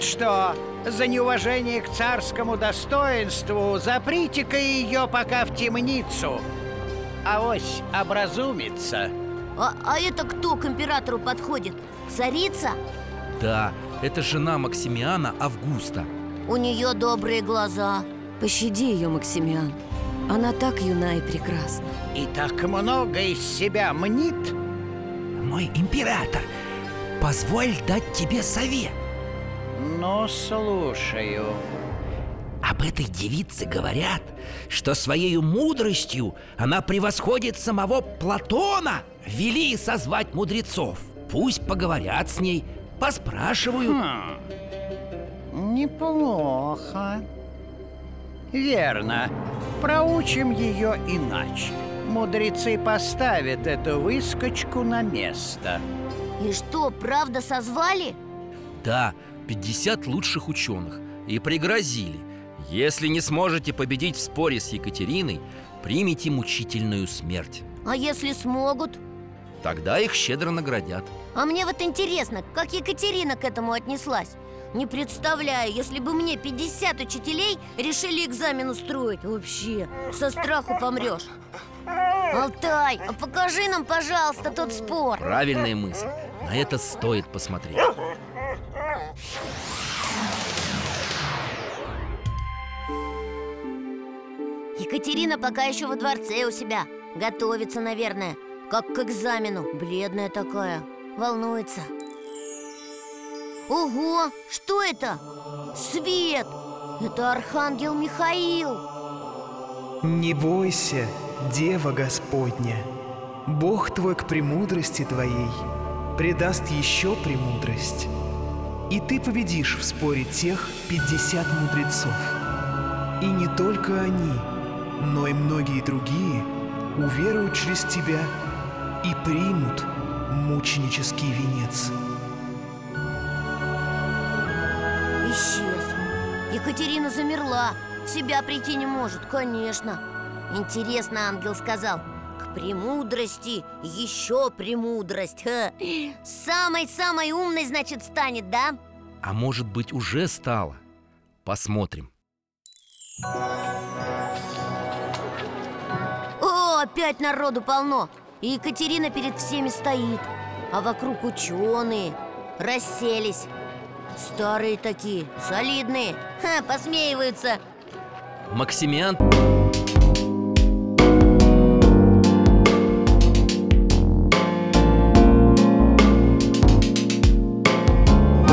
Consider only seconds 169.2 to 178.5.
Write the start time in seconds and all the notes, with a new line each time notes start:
Already playing: G1 G#2 G3 G#3 C4 D#4 G4 C5 D#5
169.32 C4, cross-stick, closed hi-hat
169.73 G1, closed hi-hat
169.87 closed hi-hat
169.96 G1, kick
170.01 closed hi-hat
170.15 closed hi-hat
170.56 kick, closed hi-hat
170.98 G#1 G#2 G#3 B3 D#4 F#4 B4, cross-stick, closed hi-hat
171.21 G#1, kick
171.40 F#1 F#3 B3 D#4, kick, closed hi-hat
171.80 G1 G2 G3 A#3 D4 F4 A#4, kick, closed hi-hat
172.24 F3 A#3 D4, closed hi-hat
172.46 G#1, kick
172.65 A#3, cross-stick, closed hi-hat
172.88 G1
173.07 G1, kick, closed hi-hat
173.21 closed hi-hat
173.35 closed hi-hat
173.49 closed hi-hat
173.71 F1, kick
173.90 F1, closed hi-hat
174.32 F3, cross-stick, closed hi-hat
174.73 A1 F3 A#3 D4, closed hi-hat
175.13 A#1 A#2 G#3 A#3 C#4 F4 A#4, kick, closed hi-hat
175.57 F3 G#3 C#4, closed hi-hat
175.80 A#1
175.98 G#3, cross-stick, closed hi-hat
176.40 G#1, closed hi-hat
176.54 closed hi-hat
176.63 G#1, kick
176.68 closed hi-hat
176.82 closed hi-hat
176.96 closed hi-hat
177.10 closed hi-hat
177.23 kick, closed hi-hat
177.65 F3, cross-stick, closed hi-hat
177.88 G#1, kick
178.07 D2 F3 G#3 C#4, kick, closed hi-hat
178.47 D#2 D#3 G3 A#3 D4 A#4 G5 A#5 D#6, kick, closed hi-hat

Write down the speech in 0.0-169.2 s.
что, за неуважение к царскому достоинству заприте-ка ее пока в темницу. Авось образумится. а, а это кто к императору подходит? Царица? Да, это жена Максимиана Августа У нее добрые глаза Пощади ее, Максимиан Она так юна и прекрасна И так много из себя мнит. Мой император, позволь дать тебе совет Ну, слушаю. Об этой девице говорят, что своей мудростью она превосходит самого Платона. Вели созвать мудрецов. Пусть поговорят с ней, поспрашивают. Хм, неплохо. Верно. Проучим ее иначе. Мудрецы поставят эту выскочку на место. И что, правда созвали? Да, 50 лучших ученых И пригрозили Если не сможете победить в споре с Екатериной Примите мучительную смерть А если смогут? Тогда их щедро наградят. А мне вот интересно, как Екатерина к этому отнеслась? Не представляю, если бы мне 50 учителей решили экзамен устроить Вообще, со страху помрешь Алтай, а покажи нам, пожалуйста, тот спор. Правильная мысль. На это стоит посмотреть Екатерина пока еще во дворце у себя. Готовится, наверное. Как к экзамену. Бледная такая. Волнуется. Ого! Что это? Свет! Это Архангел Михаил! Не бойся, Дева Господня. Бог твой к премудрости твоей Придаст еще премудрость И ты победишь в споре тех 50 мудрецов. И не только они, но и многие другие Уверуют через тебя И примут мученический венец. Исчез. Екатерина замерла. Себя прийти не может, конечно. Интересно, ангел сказал премудрости еще премудрость. Самой-самой умной, значит, станет, да? А может быть уже стало Посмотрим. О, опять народу полно. И Екатерина перед всеми стоит А вокруг ученые Расселись. Старые такие, солидные. Ха, посмеиваются. Максимиан